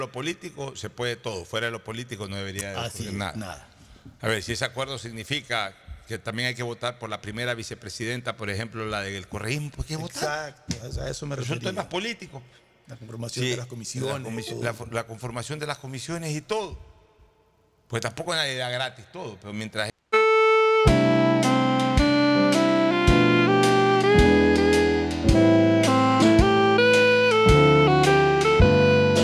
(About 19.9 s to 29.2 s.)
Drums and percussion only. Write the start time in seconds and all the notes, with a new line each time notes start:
20.87 kick, ride
21.43 hi-hat pedal, ride
21.79 ride
21.97 kick, ride
22.52 hi-hat pedal, ride
23.07 kick, ride
23.63 hi-hat pedal, ride
24.00 ride
24.18 kick, ride
24.55 ride
24.73 hi-hat pedal, ride
25.11 ride
25.28 kick, ride
25.83 hi-hat pedal, ride
26.20 snare, ride
26.38 kick, ride
26.93 hi-hat pedal, ride
27.31 ride
27.48 kick, ride
28.03 hi-hat pedal, ride
28.41 ride
28.60 kick
29.15 snare, hi-hat pedal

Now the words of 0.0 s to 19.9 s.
lo político se puede todo, fuera de lo político no debería Así nada. nada. A ver, si ese acuerdo significa que también hay que votar por la primera vicepresidenta, por ejemplo, la del correísmo, hay que votar. Exacto, a eso me Pero son temas políticos. La conformación Sí, de las comisiones. La, conformación de las comisiones y todo. Pues tampoco nadie da gratis todo, pero mientras